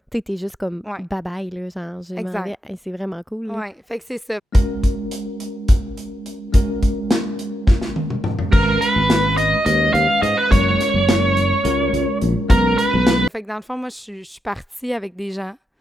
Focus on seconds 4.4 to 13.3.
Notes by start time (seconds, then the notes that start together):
4.52 G#3 C#4 F#4 A#4, kick, closed hi-hat
4.83 kick, closed hi-hat
5.11 closed hi-hat
5.40 closed hi-hat
5.68 kick, closed hi-hat
5.97 closed hi-hat
6.26 closed hi-hat
6.52 G#3 C#4 F#4 A#4, kick, closed hi-hat
6.83 kick, closed hi-hat
7.11 snare, closed hi-hat
7.39 closed hi-hat
7.67 kick, snare
7.82 snare
7.96 high tom
8.10 mid tom
8.24 mid tom
8.39 floor tom
8.51 G#1 G#3 C#4 F#4 A#4 B4, kick, crash
8.81 B4, closed hi-hat
8.96 G#1
9.08 G#3 C#4 F#4 B4, snare, closed hi-hat
9.37 D#5, closed hi-hat
9.65 D#2 G#3 C#4 F#4 B4 D#5, closed hi-hat
9.93 D#2 F5, closed hi-hat
10.22 G#2 D#5, closed hi-hat
10.37 B4
10.51 F#1 G#3 C#4 F#4 A#4 C#5, kick, closed hi-hat
10.81 snare, closed hi-hat
10.94 F#1
11.08 G#3 C#4 F#4 A#4, snare, closed hi-hat
11.37 closed hi-hat
11.64 C#2 G#3 C#4 F#4 A#4, closed hi-hat
11.93 C#2, closed hi-hat
12.22 A#1, closed hi-hat
12.49 B1 G#3 C#4 F#4 A#4 B4, kick, closed hi-hat
12.78 B4, closed hi-hat
12.94 B1
13.06 G#3 C#4 F#4 B4, snare, closed hi-hat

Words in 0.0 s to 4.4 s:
Tu sais, t'es juste comme Ouais. bye-bye, là, genre, je Exact. Hey, c'est vraiment cool. là. Ouais, fait que c'est ça.